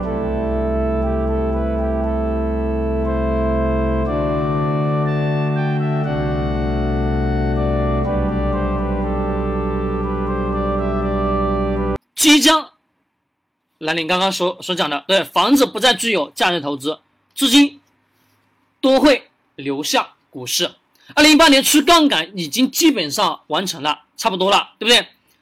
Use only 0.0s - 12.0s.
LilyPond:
<<
  \new Staff \with { instrumentName = "Pipe organ" } { \time 4/4 \key g \major \tempo 4 = 60 a'4 g'16 a'16 b'16 g'16 a'4 c''4 | d''4 a''8 g''16 e''16 fis''4. d''8 | b'16 d''16 c''16 b'16 a'4 b'16 c''16 d''16 e''16 d''8. b'16 | }
  \new Staff \with { instrumentName = "Pipe organ" } { \time 4/4 \key g \major <c, c a e'>1 | <d a d' fis'>2 <c, c a d' fis'>2 | <b,, b, g d' g'>1 | }
>>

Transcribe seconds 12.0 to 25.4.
即将来临，刚刚所所讲的，对房子不再具有价值投资，资金多会流向股市。二零一八年去杠杆已经基本上完成了，差不多了，对不对？